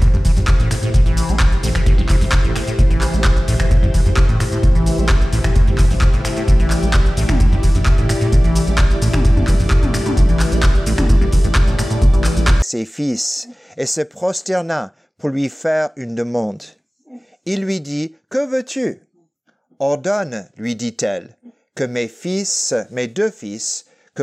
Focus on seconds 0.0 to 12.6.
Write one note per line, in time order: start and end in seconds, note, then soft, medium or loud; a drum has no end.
0.00 0.08 A2 medium
0.00 12.62 A3 medium
0.00 12.62 E4 medium
0.00 12.62 G4 medium
0.00 6.46 C5 medium
0.00 kick loud
0.00 closed hi-hat medium
0.00 shaker soft
0.13 0.21 A1 medium
0.13 0.17 G2 loud
0.13 shaker soft
0.25 0.31 E3 medium
0.25 kick medium
0.25 open hi-hat medium
0.25 shaker medium
0.37 0.44 A1 medium
0.37 0.40 G2 loud
0.37 closed hi-hat medium
0.37 shaker soft
0.48 kick loud
0.48 clap loud
0.48 closed hi-hat medium
0.48 shaker soft
0.60 0.67 A1 medium
0.60 0.69 A2 medium
0.60 closed hi-hat soft
0.60 shaker soft
0.71 0.75 A2 loud
0.71 finger snap medium
0.71 open hi-hat loud
0.71 shaker medium
0.83 0.89 A2 medium
0.83 closed hi-hat medium
0.83 shaker soft
0.94 1.23 A1 loud
0.94 1.01 A2 medium
0.94 kick loud
0.94 closed hi-hat medium
0.94 shaker soft
1.06 1.31 E3 medium
1.06 closed hi-hat soft
1.06 shaker soft
1.17 open hi-hat loud
1.17 shaker medium
1.29 1.58 A1 medium
1.29 1.35 A3 medium
1.29 closed hi-hat medium
1.29 shaker soft
1.40 kick loud
1.40 clap loud
1.40 closed hi-hat medium
1.40 shaker soft
1.52 closed hi-hat soft
1.52 shaker soft
1.63 1.71 A1 loud
1.63 1.70 A2 loud
1.63 open hi-hat loud
1.63 shaker medium
1.75 1.81 E3 medium
1.75 finger snap medium
1.75 kick medium
1.75 closed hi-hat medium
1.75 shaker soft
1.86 1.93 A2 medium
1.86 kick loud
1.86 closed hi-hat medium
1.86 shaker soft
1.98 2.06 A1 medium
1.98 2.02 G2 loud
1.98 shaker soft
2.09 2.16 E3 medium
2.09 kick medium
2.09 clap medium
2.09 open hi-hat loud
2.09 shaker medium
2.21 2.29 A1 medium
2.21 2.25 G2 loud
2.21 open hi-hat medium
2.21 shaker soft
2.32 kick loud
2.32 clap loud
2.32 closed hi-hat medium
2.32 shaker soft
2.44 2.52 A1 medium
2.44 2.54 A2 medium
2.44 closed hi-hat soft
2.44 shaker soft
2.56 2.60 A2 loud
2.56 finger snap medium
2.56 open hi-hat loud
2.56 shaker medium
2.67 2.74 A2 medium
2.67 closed hi-hat medium
2.67 shaker soft
2.79 3.08 A1 loud
2.79 2.85 A2 medium
2.79 kick loud
2.79 closed hi-hat medium
2.79 shaker soft
2.90 3.15 E3 medium
2.90 closed hi-hat soft
2.90 shaker soft
3.01 clap medium
3.01 open hi-hat loud
3.01 shaker medium
3.14 3.42 A1 medium
3.14 3.20 A3 medium
3.14 closed hi-hat soft
3.14 shaker soft
3.24 kick loud
3.24 clap loud
3.24 closed hi-hat medium
3.24 shaker soft
3.37 closed hi-hat soft
3.37 shaker soft
3.48 3.56 A1 loud
3.48 3.54 A2 loud
3.48 open hi-hat loud
3.48 shaker medium
3.60 3.66 E3 medium
3.60 finger snap medium
3.60 kick medium
3.60 shaker soft
3.71 3.77 A2 medium
3.71 kick loud
3.71 closed hi-hat medium
3.71 shaker soft
3.83 3.90 A1 medium
3.83 3.86 G2 loud
3.83 shaker soft
3.94 4.01 E3 medium
3.94 kick medium
3.94 open hi-hat loud
3.94 shaker medium
4.06 4.14 A1 loud
4.06 4.10 G2 loud
4.06 closed hi-hat medium
4.06 shaker soft
4.17 kick loud
4.17 clap loud
4.17 closed hi-hat medium
4.17 shaker soft
4.29 4.37 A1 medium
4.29 4.38 A2 medium
4.29 closed hi-hat soft
4.29 shaker soft
4.40 4.44 A2 loud
4.40 finger snap medium
4.40 open hi-hat loud
4.40 shaker medium
4.52 4.58 A2 medium
4.52 closed hi-hat medium
4.52 shaker soft
4.63 4.92 A1 medium
4.63 4.70 A2 medium
4.63 kick loud
4.63 closed hi-hat medium
4.63 shaker soft
4.75 5.00 E3 medium
4.75 closed hi-hat soft
4.75 shaker soft
4.86 open hi-hat loud
4.86 shaker medium
4.98 5.27 A1 medium
4.98 5.04 A3 medium
4.98 closed hi-hat soft
4.98 shaker soft
5.09 kick loud
5.09 clap loud
5.09 closed hi-hat medium
5.09 shaker soft
5.21 closed hi-hat soft
5.21 shaker soft
5.33 5.41 A1 loud
5.33 5.39 A2 loud
5.33 open hi-hat loud
5.33 shaker medium
5.44 5.51 E3 medium
5.44 finger snap medium
5.44 kick medium
5.44 closed hi-hat soft
5.44 shaker soft
5.56 5.62 A2 medium
5.56 kick loud
5.56 closed hi-hat medium
5.56 shaker soft
5.67 5.83 G1 medium
5.67 5.71 G2 loud
5.67 closed hi-hat soft
5.67 shaker soft
5.78 5.85 E3 medium
5.78 kick medium
5.78 clap medium
5.78 open hi-hat loud
5.78 shaker medium
5.91 6.06 A1 loud
5.91 5.94 G2 loud
5.91 open hi-hat medium
5.91 shaker soft
6.01 kick loud
6.01 clap loud
6.01 closed hi-hat medium
6.01 shaker soft
6.14 6.21 G1 medium
6.14 6.23 A2 medium
6.14 closed hi-hat soft
6.14 shaker soft
6.25 6.29 A2 loud
6.25 finger snap medium
6.25 open hi-hat loud
6.25 shaker medium
6.37 6.43 A2 medium
6.37 closed hi-hat soft
6.37 shaker soft
6.48 6.77 A1 loud
6.48 6.54 A2 medium
6.48 12.62 D5 medium
6.48 kick loud
6.48 closed hi-hat medium
6.48 shaker soft
6.60 6.84 E3 medium
6.60 closed hi-hat soft
6.60 shaker soft
6.71 clap medium
6.71 open hi-hat loud
6.71 shaker medium
6.83 7.11 A1 medium
6.83 6.89 A3 medium
6.83 closed hi-hat medium
6.83 shaker soft
6.94 kick loud
6.94 clap loud
6.94 closed hi-hat medium
6.94 shaker soft
7.06 closed hi-hat soft
7.06 shaker soft
7.17 7.25 A1 loud
7.17 7.24 A2 loud
7.17 open hi-hat loud
7.17 shaker medium
7.29 7.35 E3 medium
7.29 finger snap medium
7.29 kick medium
7.29 closed hi-hat medium
7.29 mid tom medium
7.29 shaker soft
7.40 7.47 A2 medium
7.40 kick loud
7.40 closed hi-hat medium
7.40 shaker soft
7.52 7.60 A1 medium
7.52 7.56 G2 loud
7.52 shaker soft
7.63 7.70 E3 medium
7.63 kick medium
7.63 open hi-hat loud
7.63 shaker medium
7.75 7.83 A1 medium
7.75 7.79 G2 loud
7.75 closed hi-hat soft
7.75 shaker soft
7.86 kick loud
7.86 clap loud
7.86 closed hi-hat medium
7.86 shaker soft
7.98 8.06 A1 medium
7.98 8.08 A2 medium
7.98 closed hi-hat soft
7.98 shaker soft
8.09 8.13 A2 loud
8.09 finger snap medium
8.09 open hi-hat loud
8.09 shaker medium
8.21 8.27 A2 medium
8.21 closed hi-hat medium
8.21 shaker soft
8.32 8.61 A1 loud
8.32 8.39 A2 medium
8.32 kick loud
8.32 closed hi-hat medium
8.32 shaker soft
8.44 8.69 E3 medium
8.44 closed hi-hat soft
8.44 shaker soft
8.55 open hi-hat loud
8.55 shaker medium
8.67 8.96 A1 medium
8.67 8.74 A3 medium
8.67 closed hi-hat medium
8.67 shaker soft
8.78 kick loud
8.78 clap loud
8.78 closed hi-hat medium
8.78 shaker soft
8.90 closed hi-hat soft
8.90 shaker soft
9.02 9.10 A1 loud
9.02 9.08 A2 loud
9.02 open hi-hat loud
9.02 shaker medium
9.13 9.20 E3 medium
9.13 finger snap medium
9.13 kick medium
9.13 closed hi-hat medium
9.13 mid tom medium
9.13 shaker soft
9.25 9.31 A2 medium
9.25 kick loud
9.25 closed hi-hat medium
9.25 shaker soft
9.37 9.44 A1 medium
9.37 9.40 G2 loud
9.37 mid tom medium
9.37 shaker soft
9.48 9.54 E3 medium
9.48 kick medium
9.48 clap medium
9.48 open hi-hat loud
9.48 shaker medium
9.60 9.67 A1 medium
9.60 9.63 G2 loud
9.60 open hi-hat medium
9.60 shaker soft
9.71 kick loud
9.71 clap loud
9.71 closed hi-hat medium
9.71 shaker soft
9.83 9.90 A1 medium
9.83 9.92 A2 medium
9.83 closed hi-hat soft
9.83 mid tom medium
9.83 shaker soft
9.94 9.98 A2 loud
9.94 finger snap medium
9.94 open hi-hat loud
9.94 shaker medium
10.06 10.12 A2 medium
10.06 closed hi-hat medium
10.06 mid tom medium
10.06 shaker soft
10.17 10.46 A1 loud
10.17 10.24 A2 medium
10.17 kick loud
10.17 closed hi-hat medium
10.17 shaker soft
10.29 10.54 E3 medium
10.29 closed hi-hat soft
10.29 shaker soft
10.40 clap medium
10.40 open hi-hat loud
10.40 shaker medium
10.52 10.81 A1 loud
10.52 10.58 A3 medium
10.52 closed hi-hat medium
10.52 shaker soft
10.63 kick loud
10.63 clap loud
10.63 closed hi-hat medium
10.63 shaker soft
10.75 closed hi-hat soft
10.75 shaker soft
10.86 10.94 A1 loud
10.86 10.93 A2 loud
10.86 open hi-hat loud
10.86 shaker medium
10.98 11.04 E3 medium
10.98 finger snap medium
10.98 kick medium
10.98 closed hi-hat medium
10.98 mid tom medium
10.98 shaker soft
11.09 11.16 A2 medium
11.09 kick loud
11.09 closed hi-hat medium
11.09 shaker soft
11.21 11.29 A1 medium
11.21 11.25 G2 loud
11.21 shaker soft
11.32 11.39 E3 medium
11.32 kick medium
11.32 open hi-hat loud
11.32 shaker medium
11.44 11.52 A1 medium
11.44 11.48 G2 loud
11.44 closed hi-hat medium
11.44 shaker soft
11.55 kick loud
11.55 clap loud
11.55 closed hi-hat medium
11.55 shaker soft
11.67 11.75 A1 medium
11.67 11.77 A2 medium
11.67 closed hi-hat soft
11.67 shaker soft
11.79 11.83 A2 loud
11.79 finger snap medium
11.79 open hi-hat loud
11.79 shaker medium
11.90 11.97 A2 medium
11.90 closed hi-hat medium
11.90 shaker soft
12.02 12.31 A1 loud
12.02 12.08 A2 medium
12.02 kick loud
12.02 closed hi-hat medium
12.02 shaker soft
12.14 12.38 E3 medium
12.14 closed hi-hat soft
12.14 shaker soft
12.24 clap medium
12.24 open hi-hat loud
12.24 shaker medium
12.37 12.62 A1 loud
12.37 12.43 A3 medium
12.37 closed hi-hat medium
12.37 shaker soft
12.48 kick loud
12.48 clap loud
12.48 closed hi-hat medium
12.48 shaker soft